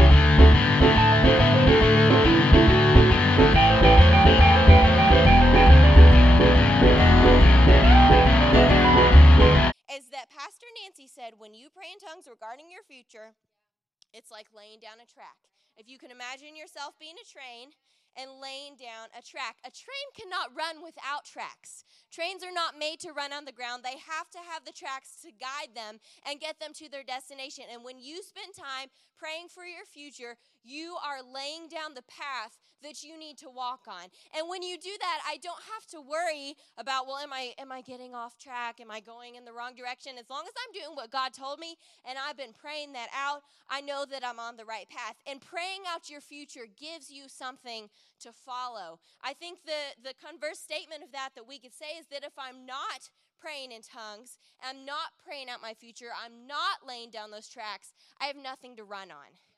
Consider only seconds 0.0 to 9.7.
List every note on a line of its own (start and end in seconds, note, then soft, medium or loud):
0.10 0.35 D2 medium
0.10 0.35 D3 medium
0.10 0.35 A3 medium
0.38 0.51 D2 medium
0.38 0.52 D3 medium
0.38 0.52 A3 medium
0.38 0.45 C4 medium
0.38 0.46 E4 medium
0.38 0.46 F#4 medium
0.38 0.46 A4 medium
0.52 0.78 A2 medium
0.52 0.78 D3 medium
0.52 0.78 B3 medium
0.80 0.94 A2 medium
0.80 0.94 D3 medium
0.80 0.94 A3 medium
0.80 0.88 C4 medium
0.80 0.88 E4 medium
0.80 0.88 F#4 medium
0.80 0.88 A4 medium
0.96 1.21 A2 medium
0.96 1.21 D3 medium
0.96 1.21 A3 medium
0.96 1.11 A5 loud
1.12 1.25 E5 medium
1.23 1.37 A2 medium
1.23 1.37 D3 medium
1.23 1.38 A3 medium
1.23 1.31 C4 medium
1.23 1.31 E4 medium
1.23 1.31 F#4 medium
1.23 1.31 A4 medium
1.23 1.39 C5 medium
1.38 1.64 A2 medium
1.38 1.64 D3 medium
1.38 1.64 B3 loud
1.38 1.53 E5 medium
1.54 1.67 C5 medium
1.66 1.80 A2 medium
1.66 1.80 D3 medium
1.66 1.80 A3 medium
1.66 1.74 C4 medium
1.66 1.74 E4 medium
1.66 1.74 F#4 medium
1.66 1.74 A4 medium
1.66 1.81 A4 medium
1.81 2.20 A2 medium
1.81 2.07 D3 medium
1.81 2.07 A3 medium
1.81 1.96 A4 medium
1.97 2.10 A4 medium
2.09 2.23 D3 medium
2.09 2.24 A3 medium
2.09 2.17 C4 medium
2.09 2.17 E4 medium
2.09 2.17 F#4 medium
2.09 2.25 A4 medium
2.09 2.17 C5 medium
2.24 2.49 C3 medium
2.24 2.49 D3 medium
2.24 2.50 B3 medium
2.24 2.39 E4 medium
2.52 2.66 C3 medium
2.52 2.66 D3 medium
2.52 2.66 A3 medium
2.52 2.60 C4 medium
2.52 2.60 E4 medium
2.52 2.68 E4 medium
2.52 2.60 F#4 medium
2.52 2.60 A4 medium
2.67 2.93 A2 medium
2.67 2.93 D3 medium
2.67 2.93 A3 medium
2.67 3.10 F#4 loud
2.95 3.09 A2 medium
2.95 3.09 D3 medium
2.95 3.09 A3 medium
2.95 3.03 C4 medium
2.95 3.03 E4 medium
2.95 3.03 F#4 medium
2.95 3.03 A4 medium
3.10 3.36 F#2 medium
3.10 3.36 D3 medium
3.10 3.36 B3 medium
3.37 3.52 G1 medium
3.37 3.52 D3 medium
3.37 3.52 A3 medium
3.37 3.46 C4 medium
3.37 3.46 E4 medium
3.37 3.46 F#4 medium
3.37 3.46 A4 medium
3.54 3.79 A1 medium
3.54 3.79 A2 medium
3.54 3.79 E3 medium
3.54 3.69 G5 loud
3.70 3.83 C5 medium
3.81 3.95 A1 medium
3.81 3.96 A2 medium
3.81 3.96 E3 medium
3.81 3.89 C#4 medium
3.81 3.89 E4 medium
3.81 3.89 G4 medium
3.81 3.89 B4 medium
3.81 3.97 G5 medium
3.97 4.22 E2 medium
3.97 4.22 A2 medium
3.97 4.22 F#3 loud
3.97 4.12 C5 medium
4.13 4.26 G5 loud
4.24 4.38 E2 medium
4.24 4.39 A2 medium
4.24 4.39 E3 medium
4.24 4.32 C#4 medium
4.24 4.32 E4 medium
4.24 4.32 G4 medium
4.24 4.32 A4 medium
4.24 4.40 C5 medium
4.39 4.64 E2 medium
4.39 4.65 A2 medium
4.39 4.65 E3 medium
4.39 4.54 G5 loud
4.56 4.69 C5 medium
4.67 4.81 E2 medium
4.67 4.81 A2 medium
4.67 4.81 E3 medium
4.67 4.75 C#4 medium
4.67 4.75 E4 medium
4.67 4.75 G4 medium
4.67 4.75 B4 medium
4.67 4.83 G5 loud
4.82 5.07 E2 medium
4.82 5.08 A2 medium
4.82 5.08 F#3 medium
4.82 4.97 C5 loud
4.98 5.11 G5 medium
5.09 5.24 D#2 medium
5.09 5.24 A2 medium
5.09 5.24 E3 medium
5.09 5.17 C#4 medium
5.09 5.18 E4 medium
5.09 5.18 G4 medium
5.09 5.18 B4 medium
5.09 5.26 C5 medium
5.24 5.64 E1 loud
5.24 5.51 E2 medium
5.24 5.51 B2 medium
5.24 5.40 G5 loud
5.42 5.55 C5 medium
5.53 5.67 E2 medium
5.53 5.67 B2 medium
5.53 5.61 D4 medium
5.53 5.61 F#4 medium
5.53 5.61 G#4 medium
5.53 5.61 B4 medium
5.53 5.69 G5 medium
5.67 5.93 D2 medium
5.67 5.94 E2 medium
5.67 5.94 C#3 loud
5.67 5.83 C5 medium
5.84 7.08 D5 loud
5.95 6.09 D2 medium
5.95 6.10 E2 medium
5.95 6.10 B2 medium
5.95 6.04 D4 medium
5.95 6.04 F#4 medium
5.95 6.04 G#4 medium
5.95 6.04 B4 medium
6.11 6.37 B1 medium
6.11 6.37 E2 medium
6.11 6.37 B2 medium
6.39 6.53 B1 medium
6.39 6.53 E2 medium
6.39 6.53 B2 medium
6.39 6.47 D4 medium
6.39 6.47 F#4 medium
6.39 6.47 G#4 medium
6.39 6.47 B4 medium
6.54 6.80 G#1 medium
6.54 6.79 E2 medium
6.54 6.80 C#3 medium
6.81 6.96 G#1 medium
6.81 6.96 E2 medium
6.81 6.96 B2 medium
6.81 6.89 D4 medium
6.81 6.89 F#4 medium
6.81 6.89 G#4 medium
6.81 6.90 B4 medium
6.96 7.23 E1 medium
6.96 7.22 E2 medium
6.96 7.23 B2 medium
6.96 7.51 G#3 medium
6.96 7.51 D4 medium
6.96 7.51 F#4 medium
7.23 7.39 E1 medium
7.23 7.39 E2 medium
7.23 7.39 B2 medium
7.23 7.32 D4 medium
7.23 7.32 F#4 medium
7.23 7.32 G#4 medium
7.23 7.32 B4 medium
7.40 7.65 B1 medium
7.40 7.65 E2 medium
7.40 7.65 C#3 medium
7.66 7.82 B1 medium
7.66 7.81 E2 medium
7.66 7.81 B2 medium
7.66 7.75 D4 medium
7.66 7.75 F#4 medium
7.66 7.75 G#4 medium
7.66 7.75 C#5 medium
7.66 7.83 E5 medium
7.82 8.08 B1 medium
7.82 8.08 E2 medium
7.82 8.08 B2 medium
7.82 8.25 G5 loud
8.09 8.24 B1 medium
8.09 8.25 E2 medium
8.09 8.25 B2 medium
8.09 8.18 D4 medium
8.09 8.18 F#4 medium
8.09 8.18 G#4 medium
8.09 8.18 B4 medium
8.24 8.50 B1 medium
8.24 8.51 E2 medium
8.24 8.51 C#3 medium
8.24 8.40 E5 loud
8.41 8.55 D5 medium
8.53 8.67 B1 medium
8.53 8.67 E2 medium
8.53 8.67 B2 medium
8.53 8.63 G#3 medium
8.53 8.61 D4 medium
8.53 8.63 D4 medium
8.53 8.61 F#4 medium
8.53 8.63 F#4 medium
8.53 8.61 G#4 medium
8.53 8.61 B4 medium
8.53 8.69 E5 loud
8.68 9.08 B1 medium
8.68 8.94 E2 medium
8.68 8.94 B2 medium
8.68 9.23 G#3 medium
8.68 9.23 D4 medium
8.68 9.23 F#4 medium
8.68 8.83 D5 medium
8.85 9.07 B5 loud
8.94 9.10 E2 medium
8.94 9.10 B2 medium
8.94 9.03 D4 medium
8.94 9.03 F#4 medium
8.94 9.04 G#4 medium
8.94 9.04 B4 medium
9.11 9.37 D2 medium
9.11 9.37 E2 medium
9.11 9.37 C#3 loud
9.38 9.53 D2 medium
9.38 9.53 E2 medium
9.38 9.53 B2 medium
9.38 9.46 D4 medium
9.38 9.46 F#4 medium
9.38 9.46 G#4 medium
9.38 9.47 B4 medium
9.38 9.55 C6 loud
9.54 9.72 B1 medium
9.54 9.72 E2 medium
9.54 9.72 B2 loud
9.54 9.69 E5 medium